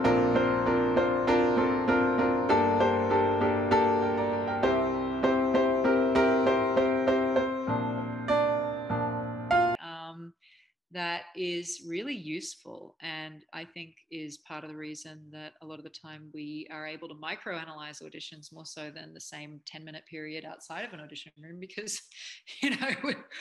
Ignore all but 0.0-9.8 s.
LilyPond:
<<
  \new Staff \with { instrumentName = "Grand piano" } { \time 4/4 \key bes \lydian \tempo 4 = 98 << { r1 | r2 r8 <bes' g''>16 <d'' bes''>8 <bes' g''>8 r16 | r1 | <c' c''>4. <d' d''>2 <f' f''>8 | } \\ { <c' d' f' bes'>8 <c' d' f' c''>8 <c' d' f' bes'>8 <c' d' f' c''>8 <c' d' f' bes'>8 <c' d' f' a'>8 <c' d' f' bes'>8 <c' d' f' bes'>8 | <bes d' g' a'>8 <bes d' g' c''>8 <bes d' g' a'>8 <bes d' g' a'>8 <bes d' g' a'>8 r4 <c' e' g' c''>8~ | <c' e' g' c''>8 <c' e' g' c''>8 <c' e' g' c''>8 <c' e' g' bes'>8 <c' e' g' bes'>8 <c' e' g' c''>8 <c' e' g' c''>8 <c' e' g' c''>8 | r1 | } >> }
  \new Staff \with { instrumentName = "Grand piano" } { \clef bass \time 4/4 \key bes \lydian <bes,, bes,>1 | <g,, g,>2.~ <g,, g,>8 <c, c>8~ | <c, c>2.~ <c, c>8 r8 | r8 <bes, f d'>8 r4. <bes, f d'>8 r4 | }
>>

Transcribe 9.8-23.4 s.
Um, that is really useful and I think is part of the reason that a lot of the time we are able to microanalyze auditions more so than the same 10 minute period outside of an audition room because you know we're,